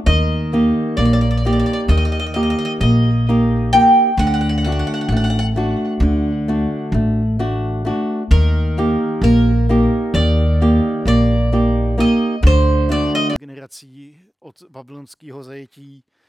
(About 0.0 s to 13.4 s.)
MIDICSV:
0, 0, Header, 1, 4, 480
1, 0, Start_track
1, 0, Tempo, 916031
1, 34, Time_signature, 9, 3, 24, 8
1, 7002, End_track
2, 0, Start_track
2, 0, Title_t, "Bouzouki"
2, 0, Program_c, 0, 25
2, 33, Note_on_c, 0, 75, 90
2, 491, Note_off_c, 0, 75, 0
2, 508, Note_on_c, 0, 74, 82
2, 545, Note_off_c, 0, 74, 0
2, 552, Note_on_c, 0, 74, 61
2, 587, Note_off_c, 0, 74, 0
2, 593, Note_on_c, 0, 74, 70
2, 629, Note_off_c, 0, 74, 0
2, 634, Note_on_c, 0, 74, 55
2, 669, Note_off_c, 0, 74, 0
2, 685, Note_on_c, 0, 74, 57
2, 715, Note_off_c, 0, 74, 0
2, 720, Note_on_c, 0, 74, 50
2, 752, Note_off_c, 0, 74, 0
2, 768, Note_on_c, 0, 74, 56
2, 793, Note_off_c, 0, 74, 0
2, 800, Note_on_c, 0, 74, 55
2, 829, Note_off_c, 0, 74, 0
2, 835, Note_on_c, 0, 74, 60
2, 864, Note_off_c, 0, 74, 0
2, 870, Note_on_c, 0, 74, 55
2, 902, Note_off_c, 0, 74, 0
2, 908, Note_on_c, 0, 74, 59
2, 944, Note_off_c, 0, 74, 0
2, 992, Note_on_c, 0, 75, 85
2, 1028, Note_off_c, 0, 75, 0
2, 1035, Note_on_c, 0, 75, 65
2, 1068, Note_off_c, 0, 75, 0
2, 1074, Note_on_c, 0, 75, 63
2, 1105, Note_off_c, 0, 75, 0
2, 1111, Note_on_c, 0, 75, 58
2, 1144, Note_off_c, 0, 75, 0
2, 1150, Note_on_c, 0, 75, 64
2, 1181, Note_off_c, 0, 75, 0
2, 1187, Note_on_c, 0, 75, 48
2, 1220, Note_off_c, 0, 75, 0
2, 1226, Note_on_c, 0, 75, 61
2, 1264, Note_off_c, 0, 75, 0
2, 1272, Note_on_c, 0, 75, 58
2, 1304, Note_off_c, 0, 75, 0
2, 1311, Note_on_c, 0, 75, 66
2, 1346, Note_off_c, 0, 75, 0
2, 1355, Note_on_c, 0, 75, 58
2, 1382, Note_off_c, 0, 75, 0
2, 1388, Note_on_c, 0, 75, 69
2, 1424, Note_off_c, 0, 75, 0
2, 1472, Note_on_c, 0, 75, 86
2, 1929, Note_off_c, 0, 75, 0
2, 1953, Note_on_c, 0, 79, 102
2, 2175, Note_off_c, 0, 79, 0
2, 2197, Note_on_c, 0, 78, 92
2, 2230, Note_off_c, 0, 78, 0
2, 2237, Note_on_c, 0, 78, 68
2, 2267, Note_off_c, 0, 78, 0
2, 2273, Note_on_c, 0, 78, 71
2, 2304, Note_off_c, 0, 78, 0
2, 2310, Note_on_c, 0, 78, 61
2, 2346, Note_off_c, 0, 78, 0
2, 2354, Note_on_c, 0, 78, 67
2, 2388, Note_off_c, 0, 78, 0
2, 2398, Note_on_c, 0, 78, 53
2, 2427, Note_off_c, 0, 78, 0
2, 2434, Note_on_c, 0, 78, 71
2, 2467, Note_off_c, 0, 78, 0
2, 2474, Note_on_c, 0, 78, 58
2, 2505, Note_off_c, 0, 78, 0
2, 2512, Note_on_c, 0, 78, 65
2, 2546, Note_off_c, 0, 78, 0
2, 2551, Note_on_c, 0, 78, 56
2, 2581, Note_off_c, 0, 78, 0
2, 2587, Note_on_c, 0, 78, 58
2, 2620, Note_off_c, 0, 78, 0
2, 2626, Note_on_c, 0, 78, 52
2, 2659, Note_off_c, 0, 78, 0
2, 2665, Note_on_c, 0, 78, 66
2, 2701, Note_off_c, 0, 78, 0
2, 2707, Note_on_c, 0, 78, 60
2, 2739, Note_off_c, 0, 78, 0
2, 2746, Note_on_c, 0, 78, 66
2, 2771, Note_off_c, 0, 78, 0
2, 2777, Note_on_c, 0, 78, 60
2, 2817, Note_off_c, 0, 78, 0
2, 2824, Note_on_c, 0, 78, 75
2, 2860, Note_off_c, 0, 78, 0
2, 4356, Note_on_c, 0, 70, 84
2, 4835, Note_off_c, 0, 70, 0
2, 4841, Note_on_c, 0, 70, 88
2, 5314, Note_off_c, 0, 70, 0
2, 5316, Note_on_c, 0, 74, 89
2, 5774, Note_off_c, 0, 74, 0
2, 5805, Note_on_c, 0, 74, 92
2, 6259, Note_off_c, 0, 74, 0
2, 6290, Note_on_c, 0, 75, 96
2, 6506, Note_off_c, 0, 75, 0
2, 6533, Note_on_c, 0, 72, 97
2, 6766, Note_off_c, 0, 72, 0
2, 6768, Note_on_c, 0, 74, 95
2, 6874, Note_off_c, 0, 74, 0
2, 6890, Note_on_c, 0, 75, 85
2, 6961, Note_off_c, 0, 75, 0
2, 6968, Note_on_c, 0, 74, 65
2, 6999, Note_off_c, 0, 74, 0
2, 7002, End_track
3, 0, Start_track
3, 0, Title_t, "Nylon-string guitar"
3, 0, Program_c, 1, 24
3, 38, Note_on_c, 1, 51, 65
3, 278, Note_on_c, 1, 58, 47
3, 282, Note_on_c, 1, 63, 47
3, 282, Note_on_c, 1, 67, 54
3, 500, Note_off_c, 1, 51, 0
3, 512, Note_off_c, 1, 58, 0
3, 518, Note_on_c, 1, 58, 59
3, 660, Note_off_c, 1, 63, 0
3, 661, Note_off_c, 1, 67, 0
3, 754, Note_off_c, 1, 58, 0
3, 760, Note_on_c, 1, 58, 49
3, 763, Note_on_c, 1, 63, 42
3, 766, Note_on_c, 1, 67, 54
3, 998, Note_on_c, 1, 51, 57
3, 1140, Note_off_c, 1, 58, 0
3, 1141, Note_off_c, 1, 63, 0
3, 1143, Note_off_c, 1, 67, 0
3, 1234, Note_on_c, 1, 58, 43
3, 1237, Note_on_c, 1, 63, 41
3, 1238, Note_on_c, 1, 67, 50
3, 1459, Note_off_c, 1, 51, 0
3, 1476, Note_off_c, 1, 58, 0
3, 1482, Note_on_c, 1, 58, 63
3, 1617, Note_off_c, 1, 63, 0
3, 1618, Note_off_c, 1, 67, 0
3, 1716, Note_off_c, 1, 58, 0
3, 1722, Note_on_c, 1, 58, 47
3, 1725, Note_on_c, 1, 63, 47
3, 1729, Note_on_c, 1, 67, 51
3, 1950, Note_off_c, 1, 58, 0
3, 1954, Note_off_c, 1, 63, 0
3, 1956, Note_off_c, 1, 67, 0
3, 1957, Note_on_c, 1, 58, 51
3, 1960, Note_on_c, 1, 63, 47
3, 1962, Note_on_c, 1, 67, 57
3, 2146, Note_off_c, 1, 58, 0
3, 2148, Note_off_c, 1, 63, 0
3, 2149, Note_off_c, 1, 67, 0
3, 2197, Note_on_c, 1, 50, 67
3, 2441, Note_on_c, 1, 57, 49
3, 2444, Note_on_c, 1, 62, 43
3, 2448, Note_on_c, 1, 66, 52
3, 2659, Note_off_c, 1, 50, 0
3, 2678, Note_off_c, 1, 57, 0
3, 2685, Note_on_c, 1, 57, 61
3, 2822, Note_off_c, 1, 62, 0
3, 2825, Note_off_c, 1, 66, 0
3, 2907, Note_off_c, 1, 57, 0
3, 2913, Note_on_c, 1, 57, 50
3, 2920, Note_on_c, 1, 62, 45
3, 2920, Note_on_c, 1, 66, 50
3, 3157, Note_on_c, 1, 50, 55
3, 3296, Note_off_c, 1, 57, 0
3, 3300, Note_off_c, 1, 62, 0
3, 3300, Note_off_c, 1, 66, 0
3, 3397, Note_on_c, 1, 57, 50
3, 3400, Note_on_c, 1, 62, 43
3, 3401, Note_on_c, 1, 66, 48
3, 3619, Note_off_c, 1, 50, 0
3, 3633, Note_off_c, 1, 57, 0
3, 3639, Note_on_c, 1, 57, 66
3, 3779, Note_off_c, 1, 62, 0
3, 3781, Note_off_c, 1, 66, 0
3, 3868, Note_off_c, 1, 57, 0
3, 3874, Note_on_c, 1, 57, 46
3, 3878, Note_on_c, 1, 62, 46
3, 3878, Note_on_c, 1, 66, 53
3, 4106, Note_off_c, 1, 57, 0
3, 4113, Note_on_c, 1, 57, 49
3, 4114, Note_off_c, 1, 62, 0
3, 4115, Note_off_c, 1, 66, 0
3, 4120, Note_on_c, 1, 62, 46
3, 4122, Note_on_c, 1, 66, 60
3, 4304, Note_off_c, 1, 57, 0
3, 4308, Note_off_c, 1, 62, 0
3, 4309, Note_off_c, 1, 66, 0
3, 4357, Note_on_c, 1, 51, 67
3, 4600, Note_on_c, 1, 58, 51
3, 4601, Note_on_c, 1, 63, 45
3, 4604, Note_on_c, 1, 67, 59
3, 4820, Note_off_c, 1, 51, 0
3, 4831, Note_off_c, 1, 58, 0
3, 4838, Note_on_c, 1, 58, 63
3, 4981, Note_off_c, 1, 63, 0
3, 4982, Note_off_c, 1, 67, 0
3, 5073, Note_off_c, 1, 58, 0
3, 5079, Note_on_c, 1, 58, 52
3, 5082, Note_on_c, 1, 63, 49
3, 5086, Note_on_c, 1, 67, 54
3, 5320, Note_on_c, 1, 51, 58
3, 5461, Note_off_c, 1, 58, 0
3, 5463, Note_off_c, 1, 63, 0
3, 5465, Note_off_c, 1, 67, 0
3, 5563, Note_on_c, 1, 58, 48
3, 5564, Note_on_c, 1, 63, 44
3, 5565, Note_on_c, 1, 67, 51
3, 5783, Note_off_c, 1, 51, 0
3, 5792, Note_off_c, 1, 58, 0
3, 5798, Note_on_c, 1, 58, 64
3, 5943, Note_off_c, 1, 63, 0
3, 5944, Note_off_c, 1, 67, 0
3, 6033, Note_off_c, 1, 58, 0
3, 6039, Note_on_c, 1, 58, 50
3, 6041, Note_on_c, 1, 63, 47
3, 6044, Note_on_c, 1, 67, 50
3, 6271, Note_off_c, 1, 58, 0
3, 6272, Note_off_c, 1, 63, 0
3, 6272, Note_off_c, 1, 67, 0
3, 6276, Note_on_c, 1, 58, 53
3, 6279, Note_on_c, 1, 63, 51
3, 6282, Note_on_c, 1, 67, 52
3, 6468, Note_off_c, 1, 58, 0
3, 6469, Note_off_c, 1, 63, 0
3, 6469, Note_off_c, 1, 67, 0
3, 6511, Note_on_c, 1, 50, 64
3, 6754, Note_on_c, 1, 57, 48
3, 6758, Note_on_c, 1, 62, 44
3, 6760, Note_on_c, 1, 66, 53
3, 6979, Note_off_c, 1, 50, 0
3, 6980, Note_off_c, 1, 57, 0
3, 7002, Note_off_c, 1, 62, 0
3, 7002, Note_off_c, 1, 66, 0
3, 7002, End_track
4, 0, Start_track
4, 0, Title_t, "Upright bass"
4, 0, Program_c, 2, 32
4, 34, Note_on_c, 2, 39, 98
4, 369, Note_off_c, 2, 39, 0
4, 512, Note_on_c, 2, 34, 78
4, 847, Note_off_c, 2, 34, 0
4, 987, Note_on_c, 2, 39, 93
4, 1324, Note_off_c, 2, 39, 0
4, 1469, Note_on_c, 2, 34, 83
4, 1973, Note_off_c, 2, 34, 0
4, 2187, Note_on_c, 2, 38, 101
4, 2524, Note_off_c, 2, 38, 0
4, 2664, Note_on_c, 2, 33, 84
4, 3002, Note_off_c, 2, 33, 0
4, 3144, Note_on_c, 2, 38, 95
4, 3482, Note_off_c, 2, 38, 0
4, 3626, Note_on_c, 2, 33, 84
4, 4132, Note_off_c, 2, 33, 0
4, 4353, Note_on_c, 2, 39, 99
4, 4689, Note_off_c, 2, 39, 0
4, 4829, Note_on_c, 2, 34, 88
4, 5166, Note_off_c, 2, 34, 0
4, 5312, Note_on_c, 2, 39, 97
4, 5649, Note_off_c, 2, 39, 0
4, 5792, Note_on_c, 2, 34, 80
4, 6297, Note_off_c, 2, 34, 0
4, 6514, Note_on_c, 2, 38, 108
4, 6851, Note_off_c, 2, 38, 0
4, 7002, End_track
0, 0, End_of_file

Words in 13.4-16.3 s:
generací od babylonského zajetí